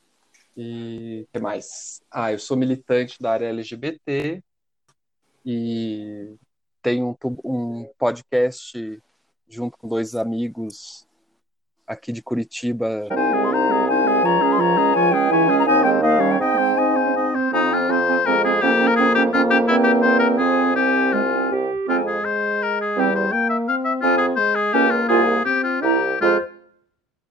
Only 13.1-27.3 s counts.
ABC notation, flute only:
X:1
M:3/4
L:1/16
Q:1/4=166
K:Ab
V:1 name="Flute"
a3 c' b4 a4 | b3 c' b4 a2 g2 | a3 b a2 g2 f3 g | g4 a6 z2 |
[K:Fm] a2 a2 a2 a2 a2 a2 | g2 g2 g2 g2 g2 g2 | g4 g4 a4 | a4 a4 g2 z2 |
a2 z8 z2 | g2 z8 z2 | a2 z6 a2 z2 | a2 z6 b2 z2 |
c2 z8 z2 |]